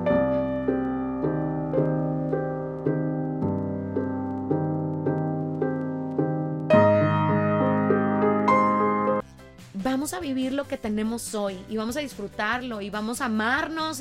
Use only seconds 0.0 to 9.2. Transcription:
0.00 0.13 G2 soft
0.00 0.12 F3 soft
0.00 0.13 B3 soft
0.00 0.13 G4 soft
0.00 0.06 D5 medium
0.06 0.65 C2 medium
0.06 1.74 D5 medium
0.68 1.18 C4 soft
0.68 1.19 G4 soft
1.23 1.72 D#3 soft
1.23 1.73 C4 soft
1.23 1.73 G4 soft
1.73 2.27 D#3 soft
1.73 5.04 C5 soft
1.77 2.27 C4 soft
1.77 2.27 G4 soft
2.32 2.82 C4 soft
2.32 2.82 G4 soft
2.86 3.37 D#3 soft
2.86 3.37 C4 soft
2.86 3.37 G4 soft
3.42 3.95 G2 soft
3.96 4.47 C4 soft
3.96 4.47 G4 soft
4.50 5.01 D#3 soft
4.50 5.02 C4 soft
4.50 5.02 G4 soft
5.06 5.57 D#3 soft
5.06 5.57 C4 soft
5.06 5.58 G4 soft
5.61 6.13 C4 soft
5.61 6.13 G4 soft
6.18 6.69 D#3 soft
6.18 6.69 C4 soft
6.18 6.69 G4 soft
6.70 9.20 G#2 medium
6.70 8.49 D#5 loud
7.01 7.48 D#3 medium
7.29 7.78 G#3 medium
7.60 8.09 C4 medium
7.90 8.39 G4 medium
8.22 8.68 G#4 medium
8.48 8.95 C5 medium
8.48 9.20 C6 loud
8.80 9.20 G#4 medium
9.07 9.20 C5 medium

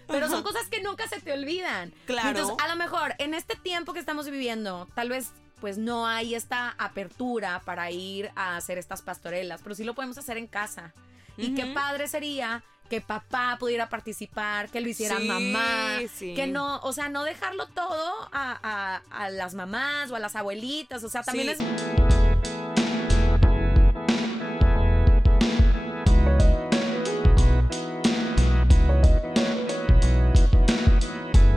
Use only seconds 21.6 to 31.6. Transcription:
21.60 22.33 E3 medium
21.60 22.33 A3 medium
21.60 22.34 B3 medium
21.60 22.34 G#4 loud
21.78 closed hi-hat medium
21.98 22.09 E1 medium
21.98 kick medium
22.10 22.37 E1 loud
22.10 kick medium
22.10 closed hi-hat loud
22.43 23.36 E3 medium
22.43 23.36 A3 medium
22.43 23.36 B3 medium
22.43 23.36 G#4 loud
22.43 closed hi-hat medium
22.77 snare loud
22.77 closed hi-hat medium
23.10 23.43 E1 medium
23.10 snare soft
23.10 closed hi-hat medium
23.42 23.86 F#1 loud
23.42 23.90 E3 medium
23.42 23.90 A3 medium
23.42 23.91 B3 medium
23.42 23.91 G#4 loud
23.42 kick loud
23.76 kick loud
23.95 24.25 E3 medium
23.95 24.25 A3 medium
23.95 24.25 B3 medium
23.95 24.26 G#4 loud
24.09 snare loud
24.40 25.18 E3 medium
24.40 25.19 A3 medium
24.40 25.19 B3 medium
24.40 25.19 G#4 loud
24.61 24.73 E1 medium
24.61 kick medium
24.75 25.02 E1 medium
25.07 kick loud
25.25 25.39 E3 medium
25.25 25.40 A3 medium
25.25 25.40 B3 medium
25.25 25.41 G#4 loud
25.25 kick medium
25.40 25.71 E3 medium
25.40 25.72 A3 medium
25.40 25.72 B3 medium
25.40 25.72 G#4 medium
25.40 snare loud
25.59 kick loud
25.73 26.04 E3 medium
25.73 26.04 A3 medium
25.73 26.05 B3 medium
25.73 26.05 G#4 medium
26.05 26.50 C#2 loud
26.05 27.60 E3 medium
26.05 27.60 B3 medium
26.05 27.60 D#4 medium
26.05 27.60 F#4 medium
26.05 kick loud
26.05 closed hi-hat loud
26.26 26.38 C#5 medium
26.39 26.69 D#5 medium
26.39 kick loud
26.39 closed hi-hat medium
26.72 26.90 C#5 medium
26.72 snare loud
26.72 closed hi-hat medium
26.92 27.04 B4 medium
27.05 27.55 G#4 medium
27.05 closed hi-hat medium
27.25 27.36 B1 medium
27.25 kick medium
27.37 27.65 B1 loud
27.37 kick medium
27.37 closed hi-hat medium
27.70 28.63 E3 medium
27.70 28.63 B3 medium
27.70 28.63 D#4 medium
27.70 28.64 F#4 loud
27.70 closed hi-hat medium
28.04 snare loud
28.04 closed hi-hat medium
28.37 28.71 B1 loud
28.37 snare soft
28.37 closed hi-hat medium
28.70 29.14 C#2 loud
28.70 29.18 E3 medium
28.70 29.18 B3 medium
28.70 29.18 D#4 medium
28.70 29.18 F#4 loud
28.70 kick loud
28.70 closed hi-hat loud
28.89 29.02 C#5 medium
29.03 29.33 D#5 medium
29.03 kick loud
29.03 closed hi-hat medium
29.23 29.53 E3 medium
29.23 29.53 B3 medium
29.23 29.53 D#4 medium
29.23 29.54 F#4 loud
29.36 29.54 C#5 medium
29.36 snare loud
29.36 closed hi-hat medium
29.55 29.68 B4 medium
29.67 30.45 E3 medium
29.67 30.46 B3 medium
29.67 30.46 D#4 medium
29.67 30.46 F#4 loud
29.67 31.30 C#5 medium
29.67 closed hi-hat medium
29.89 30.00 B1 medium
29.89 kick medium
30.02 30.29 B1 loud
30.02 closed hi-hat medium
30.35 kick loud
30.35 closed hi-hat medium
30.53 30.65 E3 medium
30.53 30.66 B3 medium
30.53 30.66 D#4 medium
30.53 30.67 F#4 loud
30.53 kick medium
30.67 30.98 E3 medium
30.67 30.98 B3 medium
30.67 30.99 D#4 medium
30.67 30.99 F#4 medium
30.67 snare loud
30.67 closed hi-hat medium
30.87 kick loud
31.01 31.32 E3 medium
31.01 31.32 B3 medium
31.01 31.33 D#4 medium
31.01 31.33 F#4 medium
31.01 closed hi-hat medium
31.34 31.57 F#1 loud
31.34 31.57 E3 medium
31.34 31.57 A3 medium
31.34 31.57 B3 medium
31.34 31.57 G#4 loud
31.34 kick loud
31.34 closed hi-hat loud

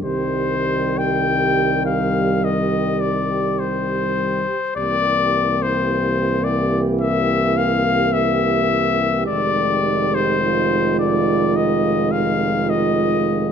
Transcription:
0.02 4.50 C2 medium
0.02 4.46 D#3 soft
0.02 4.45 G3 soft
0.02 4.59 G4 soft
0.02 1.00 C5 medium
0.98 1.85 G5 medium
1.85 2.46 F5 medium
2.44 3.02 D#5 medium
3.01 3.61 D5 medium
3.60 4.75 C5 medium
4.76 9.24 C2 medium
4.76 9.24 E3 soft
4.76 9.24 A#3 soft
4.76 10.38 G4 soft
4.76 5.64 D5 medium
5.62 6.45 C5 medium
6.44 6.81 D5 medium
7.01 7.59 E5 medium
7.57 8.14 F5 medium
8.13 9.26 E5 medium
9.26 13.52 F1 medium
9.26 13.52 D#3 medium
9.26 13.52 G#3 soft
9.26 10.16 D5 medium
10.15 10.99 C5 medium
10.41 13.52 F4 medium
10.99 11.58 D5 medium
11.56 12.13 D#5 medium
12.12 12.71 F5 medium
12.70 13.52 D#5 medium

